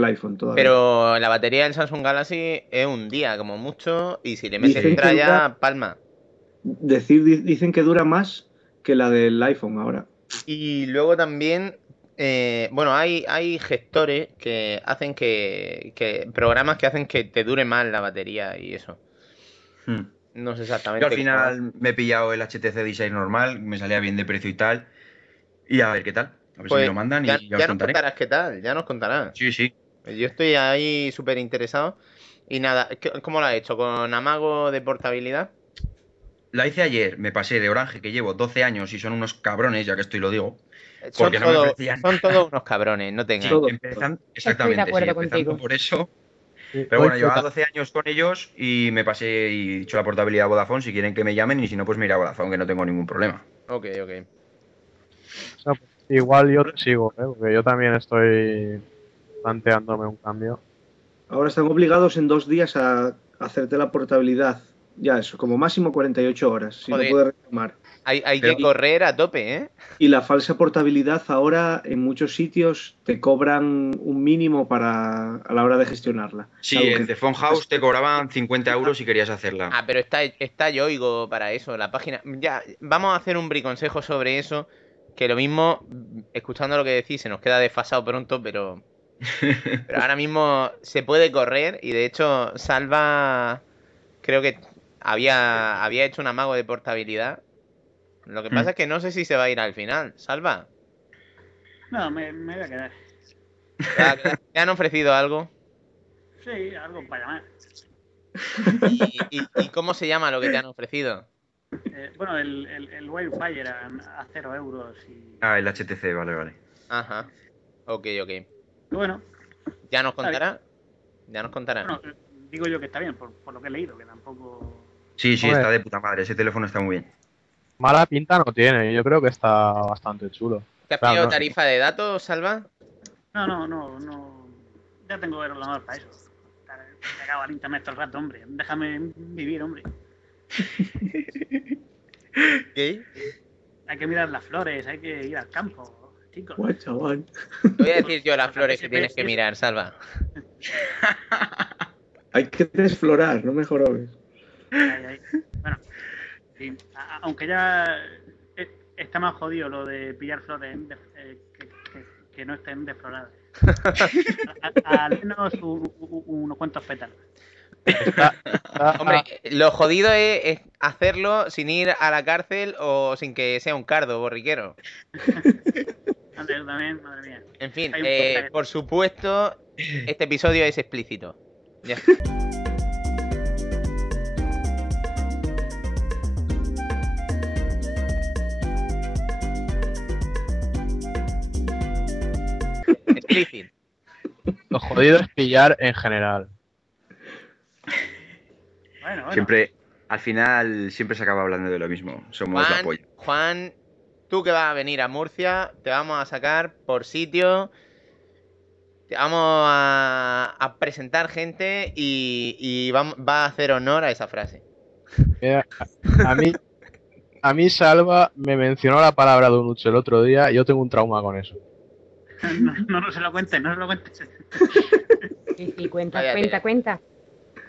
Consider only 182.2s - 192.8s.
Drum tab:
SH |xxxxxxxxxxxxxxxx|xxxxxxxxxxxxxxxx|xxxxxxxxxxxxxxxx|xxxxxxxxxxxxxxxx|
SD |---r---r------r-|-----r---r---r--|---r--rr------r-|-----r---r---r--|
BD |o---o---o---o---|o---o---o---o---|o---o---o---o---|o---o---o---o---|

SH |xxxxxxxxxxxxxxxx|
SD |---r---r------r-|
BD |o---o---o---o---|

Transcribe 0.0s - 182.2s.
el iPhone todavía. Pero la batería del Samsung Galaxy es un día como mucho y si le metes tralla, dura- palma. Decir, di- dicen que dura más que la del iPhone ahora. Y luego también, eh, bueno, hay, hay gestores que hacen que, que, programas que hacen que te dure más la batería y eso. Hmm. No sé Yo exactamente. al cómo final me he pillado el HTC Design normal, me salía bien de precio y tal. Y a ver qué tal. A ver Pues si me lo mandan y ya, ya, ya os nos contaré. contarás qué tal, ya nos contarás. Sí, sí. Yo estoy ahí súper interesado. Y nada, ¿qué- ¿cómo lo has hecho? ¿Con amago de portabilidad? La hice ayer, me pasé de Orange, que llevo 12 años y son unos cabrones, ya que estoy lo digo. Son, no todo- son todos unos cabrones, no te Sí, engañes. Todo. empezan, exactamente, sí, acuerdo empezando contigo. por eso. Pero bueno, llevaba toca- 12 años con ellos y me pasé y he hecho la portabilidad a Vodafone. Si quieren que me llamen y si no, pues me iré a Vodafone, que no tengo ningún problema. Ok, ok. Igual yo te sigo, ¿eh? porque yo también estoy planteándome un cambio. Ahora están obligados en dos días a hacerte la portabilidad. Ya eso, como máximo 48 horas, si Joder. no puedes reclamar. Hay, hay Pero- que correr a tope, ¿eh? Y la falsa portabilidad ahora en muchos sitios te cobran un mínimo para a la hora de gestionarla. Sí, en The Phone House te cobraban 50 euros si querías hacerla. Ah, pero está, está Yoigo para eso, la página. Ya, vamos a hacer un briconsejo sobre eso. que lo mismo, escuchando lo que decís, se nos queda desfasado pronto, pero, pero ahora mismo se puede correr y de hecho Salva creo que había, había hecho un amago de portabilidad. Lo que pasa Hmm. es que no sé si se va a ir al final. Salva, No, me, me voy a quedar. ¿te han ofrecido algo? Sí, algo para llamar. ¿Y, y- y cómo se llama lo que te han ofrecido? Eh, bueno, el, el, el Wildfire a, a 0 euros y... Ah, el HTC, vale, vale. Ajá. Ok, ok. bueno, ¿Ya nos contará? Ya nos contará. bueno, digo yo que está bien, por, por lo que he leído, que tampoco... Sí, sí, está de puta madre. Ese teléfono está muy bien. Mala pinta no tiene, yo creo que está bastante chulo. ¿Te has Claro, pillado no. tarifa de datos, Salva? No, no, no, no... Ya tengo el ordenador para eso. Estar pegado al internet todo el rato, hombre. Déjame vivir, hombre. ¿Qué? Hay que mirar las flores, hay que ir al campo, chicos. Guay, chaval. Te voy a decir yo las flores que tienes que mirar, Salva. Hay que desflorar, no me ahí. Bueno, sí, aunque ya eh, está más jodido lo de pillar flores eh, que, que- que no estén desfloradas. Al menos un- un- unos cuantos pétalos. Está- Hombre, lo jodido es, es hacerlo sin ir a la cárcel o sin que sea un cardo borriquero. También, madre mía. En fin, eh, por supuesto, este episodio es explícito. Ya.